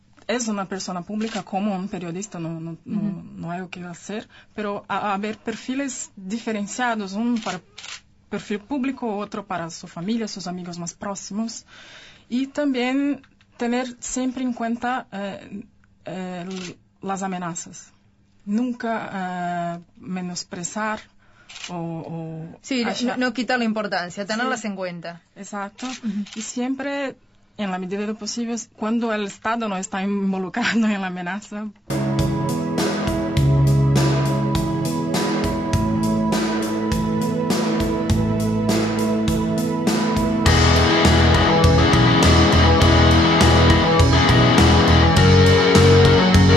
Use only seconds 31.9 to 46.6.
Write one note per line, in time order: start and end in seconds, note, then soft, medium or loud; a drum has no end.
31.90 33.33 C#2 medium
31.90 32.49 C#3 medium
31.90 32.76 G#3 medium
31.90 32.48 C#4 soft
31.90 33.07 E4 medium
31.90 35.70 G#4 medium
31.90 35.70 C#5 medium
31.90 35.70 E5 medium
31.90 40.42 B5 medium
31.90 closed hi-hat soft
32.19 34.55 E3 soft
32.19 kick medium
32.19 closed hi-hat medium
32.49 34.85 B3 medium
32.49 closed hi-hat soft
32.78 33.66 G#3 medium
32.78 snare medium
32.78 closed hi-hat medium
33.07 33.96 E4 medium
33.07 kick medium
33.07 closed hi-hat soft
33.37 35.69 C#2 medium
33.37 34.85 C#3 medium
33.37 kick medium
33.37 closed hi-hat medium
33.67 34.24 G#3 medium
33.67 closed hi-hat soft
33.96 35.44 E4 medium
33.96 snare medium
33.96 closed hi-hat medium
34.25 35.12 G#3 soft
34.25 closed hi-hat soft
34.55 36.91 E3 medium
34.55 kick medium
34.55 closed hi-hat medium
34.85 35.77 B3 medium
34.85 closed hi-hat medium
35.14 35.73 G#3 medium
35.14 snare medium
35.14 closed hi-hat medium
35.44 36.32 E4 medium
35.44 kick medium
35.44 closed hi-hat soft
35.73 38.06 A1 medium
35.73 37.22 A2 medium
35.73 40.42 A4 medium
35.73 40.42 B4 medium
35.73 40.42 E5 medium
35.73 kick medium
35.73 closed hi-hat medium
36.03 36.60 A3 medium
36.03 closed hi-hat medium
36.32 37.79 E4 medium
36.32 snare medium
36.32 closed hi-hat medium
36.61 37.49 A3 medium
36.61 closed hi-hat soft
36.91 38.39 E3 medium
36.91 kick medium
36.91 closed hi-hat medium
37.21 38.69 B3 medium
37.21 closed hi-hat soft
37.50 38.37 A3 medium
37.50 snare medium
37.50 closed hi-hat medium
37.80 38.66 E4 medium
37.80 kick medium
37.80 closed hi-hat soft
38.09 40.42 A1 medium
38.09 39.57 A2 medium
38.09 kick medium
38.09 closed hi-hat medium
38.38 38.96 A3 medium
38.38 closed hi-hat soft
38.68 40.15 E4 medium
38.68 snare medium
38.68 closed hi-hat medium
38.97 39.85 A3 medium
38.97 closed hi-hat soft
39.27 40.46 E3 medium
39.27 kick medium
39.27 closed hi-hat medium
39.57 40.46 B3 medium
39.57 closed hi-hat soft
39.86 40.46 A3 medium
39.86 snare medium
39.86 closed hi-hat medium
40.16 40.46 E4 medium
40.16 kick medium
40.16 closed hi-hat soft
40.46 40.82 E1 medium
40.46 41.93 E2 medium
40.46 41.04 E3 medium
40.46 41.05 G#3 loud
40.46 40.91 B3 loud
40.46 40.90 E4 loud
40.46 46.57 G#4 medium
40.46 40.89 G#4 loud
40.46 46.57 C#5 medium
40.46 45.13 E5 medium
40.46 45.13 B5 loud
40.46 kick loud
40.46 crash loud
40.46 crash medium
40.75 41.33 E4 medium
40.75 crash medium
40.90 41.05 B3 medium
40.90 41.06 E4 medium
40.90 41.06 G#4 medium
41.04 41.40 E1 medium
41.04 42.20 E3 loud
41.04 42.22 G#3 medium
41.04 41.33 G#3 loud
41.04 41.34 B3 loud
41.04 41.34 E4 medium
41.04 41.35 G#4 loud
41.04 snare loud
41.04 crash medium
41.33 41.49 G#3 medium
41.33 41.48 B3 medium
41.33 42.81 E4 medium
41.33 41.48 E4 medium
41.33 41.48 G#4 medium
41.33 kick medium
41.33 crash medium
41.48 muted overdriven electric guitar stroke medium
41.63 41.82 E1 loud
41.63 44.00 C#4 medium
41.63 kick loud
41.63 crash loud
41.78 41.91 B3 medium
41.78 41.92 E4 medium
41.78 41.93 G#4 medium
41.92 42.11 B1 medium
41.92 42.51 E3 medium
41.92 42.21 G#3 medium
41.92 42.08 B3 medium
41.92 42.07 E4 medium
41.92 42.06 G#4 medium
41.92 kick medium
41.92 crash medium
42.07 42.21 B3 medium
42.07 42.21 E4 medium
42.07 42.22 G#4 medium
42.21 42.41 E1 medium
42.21 42.79 E3 loud
42.21 42.51 G#3 loud
42.21 43.40 G#3 medium
42.21 42.51 B3 loud
42.21 42.51 E4 loud
42.21 42.53 G#4 loud
42.21 snare loud
42.21 crash loud
42.51 42.70 E1 medium
42.51 43.99 E3 medium
42.51 42.66 G#3 medium
42.51 42.65 B3 medium
42.51 42.65 E4 medium
42.51 42.65 G#4 medium
42.51 crash medium
42.66 muted overdriven electric guitar stroke medium
42.80 43.17 E1 loud
42.80 44.29 E2 medium
42.80 43.38 E3 medium
42.80 43.39 G#3 loud
42.80 43.25 B3 loud
42.80 43.24 E4 loud
42.80 43.23 G#4 loud
42.80 kick loud
42.80 crash medium
43.11 43.69 E4 medium
43.11 crash medium
43.24 43.39 B3 medium
43.24 43.39 E4 medium
43.24 43.41 G#4 medium
43.39 43.76 E1 medium
43.39 43.98 E3 loud
43.39 43.69 G#3 loud
43.39 44.58 G#3 medium
43.39 43.68 B3 loud
43.39 43.69 E4 loud
43.39 43.70 G#4 loud
43.39 snare loud
43.39 crash medium
43.69 43.84 G#3 medium
43.69 43.83 B3 medium
43.69 45.17 E4 medium
43.69 43.83 E4 medium
43.69 43.84 G#4 medium
43.69 kick medium
43.69 crash medium
43.84 muted overdriven electric guitar stroke medium
44.00 44.17 E1 loud
44.00 46.34 C#4 medium
44.00 kick loud
44.00 crash loud
44.13 44.27 B3 medium
44.13 44.28 E4 medium
44.13 44.30 G#4 medium
44.28 44.47 B1 medium
44.28 44.87 E3 medium
44.28 44.58 G#3 medium
44.28 44.44 B3 medium
44.28 44.43 E4 medium
44.28 44.42 G#4 medium
44.28 kick medium
44.28 crash medium
44.43 44.57 B3 medium
44.43 44.58 E4 medium
44.43 44.59 G#4 medium
44.57 44.76 E1 loud
44.57 45.15 E3 loud
44.57 44.87 G#3 loud
44.57 45.20 G#3 medium
44.57 44.87 B3 loud
44.57 44.87 E4 loud
44.57 44.89 G#4 loud
44.57 snare loud
44.57 crash medium
44.87 45.05 E1 medium
44.87 45.17 E3 medium
44.87 45.04 G#3 medium
44.87 45.02 B3 medium
44.87 45.02 E4 medium
44.87 45.02 G#4 medium
44.87 crash medium
45.03 muted overdriven electric guitar stroke medium
45.16 45.52 F#1 loud
45.16 45.75 F#3 loud
45.16 46.57 F#3 medium
45.16 45.62 C#4 loud
45.16 45.61 F#4 loud
45.16 45.60 A#4 loud
45.16 46.57 F#5 medium
45.16 46.57 A#5 loud
45.16 kick loud
45.16 crash loud
45.46 46.04 G#4 medium
45.46 crash medium
45.60 45.75 C#4 medium
45.60 45.76 F#4 medium
45.60 45.76 A#4 medium
45.75 46.11 F#1 loud
45.75 46.04 F#3 loud
45.75 46.57 A#3 medium
45.75 46.05 C#4 loud
45.75 46.06 F#4 loud
45.75 46.06 A#4 loud
45.75 snare loud
45.75 crash medium
46.04 46.49 F#3 medium
46.04 46.20 C#4 medium
46.04 46.19 F#4 medium
46.04 46.57 G#4 medium
46.04 46.19 A#4 medium
46.04 kick medium
46.04 crash medium
46.20 muted overdriven electric guitar stroke medium
46.34 46.52 F#1 loud
46.34 46.57 C#4 medium
46.34 kick loud
46.34 crash medium
46.49 46.57 C#4 medium
46.49 46.57 F#4 medium
46.49 46.57 A#4 medium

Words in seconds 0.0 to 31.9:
es una persona pública como un periodista, no, no, no, no hay que hacer, pero haber perfiles diferenciados, un para perfil público, otro para su familia, sus amigos más próximos, y también tener siempre en cuenta eh, eh, las amenazas. Nunca eh, menosprezar o, o sí, no, no, quitar la importancia, tenerlas sí, en cuenta. Exacto. Uh -huh. Y siempre en la medida de lo posible, cuando el Estado no está involucrado en la amenaza